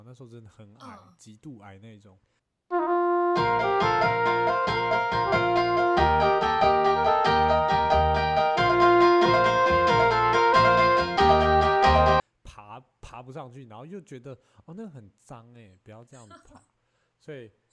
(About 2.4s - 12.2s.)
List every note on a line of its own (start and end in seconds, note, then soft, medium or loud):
2.71 2.81 F4 medium
2.79 2.89 D#4 soft
2.87 3.39 F4 medium
3.35 3.66 A#1 medium
3.35 3.60 F4 soft
3.35 3.60 A#4 soft
3.35 3.61 A#4 medium
3.35 3.59 C5 soft
3.35 3.58 F5 medium
3.59 3.84 G4 medium
3.59 3.79 A#4 soft
3.59 3.79 C5 soft
3.59 3.80 F5 soft
3.80 3.95 A#1 medium
3.80 4.01 F4 soft
3.80 4.05 A4 medium
3.80 4.01 A#4 soft
3.80 4.01 C5 soft
3.80 4.00 F5 soft
4.01 4.45 A#1 medium
4.01 4.24 F4 soft
4.01 4.25 A#4 soft
4.01 4.51 A#4 medium
4.01 4.25 C5 soft
4.01 4.25 F5 soft
4.25 4.46 F4 soft
4.25 4.47 A#4 soft
4.25 4.47 C5 soft
4.25 4.46 F5 soft
4.47 4.66 A#4 soft
4.47 4.67 C5 soft
4.47 4.67 C5 medium
4.47 4.67 F5 soft
4.67 4.96 A#1 medium
4.67 4.90 F4 medium
4.67 4.91 A#4 medium
4.67 5.22 A#4 medium
4.67 4.91 C5 medium
4.67 4.90 F5 medium
4.91 5.10 A#4 soft
4.91 5.12 C5 soft
4.91 5.12 F5 soft
5.11 5.25 A#1 medium
5.11 5.32 F4 soft
5.11 5.32 A#4 soft
5.11 5.32 C5 soft
5.11 5.31 F5 soft
5.26 5.35 G4 medium
5.32 5.75 A#1 medium
5.32 5.54 F4 soft
5.32 6.01 F4 medium
5.32 5.55 A#4 soft
5.32 5.56 C5 soft
5.32 5.55 F5 soft
5.56 5.76 F4 soft
5.56 5.77 A#4 soft
5.56 5.76 C5 soft
5.56 5.75 F5 soft
5.77 5.96 A#4 soft
5.77 5.97 C5 soft
5.77 5.97 F5 soft
5.97 6.25 D#2 medium
5.97 6.20 G4 medium
5.97 6.20 A#4 medium
5.97 6.24 A#4 medium
5.97 6.20 D#5 medium
5.97 6.19 G5 medium
6.20 6.41 G4 medium
6.20 6.41 A#4 soft
6.20 6.41 D#5 soft
6.20 6.41 G5 soft
6.41 6.55 D#2 medium
6.41 6.61 G4 soft
6.41 6.64 A4 medium
6.41 6.61 A#4 soft
6.41 6.60 D#5 soft
6.41 6.60 G5 medium
6.61 7.04 D#2 medium
6.61 6.83 G4 soft
6.61 6.95 G4 medium
6.61 6.84 A#4 soft
6.61 6.84 D#5 soft
6.61 6.84 G5 medium
6.84 7.06 G4 soft
6.84 7.05 A#4 soft
6.84 7.05 D#5 soft
6.84 7.03 G5 soft
6.96 7.06 A#4 medium
7.04 7.29 A4 medium
7.04 7.24 A#4 soft
7.04 7.24 D#5 soft
7.04 7.24 G5 soft
7.24 7.56 D#2 medium
7.24 7.49 G4 medium
7.24 7.49 A#4 medium
7.24 8.38 A#4 medium
7.24 7.48 D#5 medium
7.24 7.47 G5 medium
7.48 7.68 A#4 soft
7.48 7.68 D#5 soft
7.48 7.69 G5 soft
7.68 7.85 D#2 medium
7.68 7.90 G4 soft
7.68 7.90 A#4 soft
7.68 7.90 D#5 soft
7.68 7.89 G5 soft
7.90 8.35 D#2 medium
7.90 8.13 G4 soft
7.90 8.14 A#4 soft
7.90 8.15 D#5 soft
7.90 8.15 G5 medium
8.14 8.37 G4 soft
8.14 8.37 A#4 soft
8.14 8.36 D#5 soft
8.14 8.35 G5 medium
8.36 8.56 A#4 soft
8.36 8.57 D#5 soft
8.36 8.57 G5 soft
8.57 9.01 A#1 medium
8.57 8.70 F4 medium
8.57 9.27 F4 medium
8.57 8.69 A#4 medium
8.57 8.68 C5 medium
8.57 8.68 F5 medium
8.69 8.80 A#4 soft
8.69 8.80 C5 soft
8.69 8.81 F5 soft
8.80 8.99 F4 soft
8.80 9.00 A#4 soft
8.80 9.01 C5 medium
8.80 9.01 F5 medium
9.00 9.20 F4 medium
9.00 9.20 A#4 soft
9.00 9.21 C5 medium
9.00 9.21 F5 soft
9.21 9.34 F4 medium
9.21 9.34 A#4 medium
9.21 9.33 C5 medium
9.21 9.32 F5 medium
9.26 9.54 A#1 medium
9.26 9.91 C5 medium
9.34 9.43 A#4 soft
9.34 9.44 C5 soft
9.34 9.45 F5 soft
9.44 9.65 F4 soft
9.44 9.66 A#4 soft
9.44 9.65 C5 medium
9.44 9.67 F5 medium
9.66 9.83 F2 medium
9.66 9.86 F4 soft
9.66 9.86 A#4 soft
9.66 9.87 C5 soft
9.66 9.87 F5 soft
9.87 10.33 A#1 medium
9.87 10.00 F4 medium
9.87 10.00 A#4 medium
9.87 10.13 A#4 medium
9.87 9.99 C5 medium
9.87 9.98 F5 medium
9.99 10.09 A#4 soft
9.99 10.10 C5 soft
9.99 10.10 F5 soft
10.10 10.31 F4 soft
10.10 10.35 A4 medium
10.10 10.32 A#4 soft
10.10 10.33 C5 soft
10.10 10.33 F5 soft
10.33 10.52 F4 soft
10.33 10.53 A#4 medium
10.33 10.54 A#4 medium
10.33 10.53 C5 medium
10.33 10.54 F5 medium
10.53 10.84 A#1 medium
10.53 10.66 F4 medium
10.53 10.65 A#4 medium
10.53 11.03 C5 medium
10.53 10.64 C5 medium
10.53 10.63 F5 medium
10.65 10.76 A#4 soft
10.65 10.77 C5 soft
10.65 10.77 F5 soft
10.77 10.96 F4 medium
10.77 10.97 A#4 soft
10.77 10.97 C5 medium
10.77 10.97 F5 medium
10.97 11.12 F2 medium
10.97 11.17 F4 soft
10.97 11.17 A#4 soft
10.97 11.18 C5 medium
10.97 11.18 F5 medium
11.17 11.62 D#2 medium
11.17 11.30 G4 medium
11.17 11.85 G4 medium
11.17 11.29 A#4 medium
11.17 11.28 D#5 medium
11.17 11.28 G5 medium
11.29 11.39 A#4 soft
11.29 11.40 D#5 soft
11.29 11.40 G5 medium
11.40 11.60 G4 soft
11.40 11.61 A#4 medium
11.40 11.61 D#5 medium
11.40 11.61 G5 medium
11.61 11.81 G4 soft
11.61 11.83 A#4 medium
11.61 11.83 D#5 medium
11.61 11.83 G5 medium
11.82 12.14 D#2 medium
11.82 11.95 G4 medium
11.82 11.95 A#4 medium
11.82 12.20 C5 medium
11.82 11.94 D#5 medium
11.82 11.93 G5 medium
11.94 12.06 A#4 soft
11.94 12.06 D#5 soft
11.94 12.07 G5 soft
12.06 12.20 G4 soft
12.06 12.20 A#4 soft
12.06 12.20 D#5 medium
12.06 12.20 G5 medium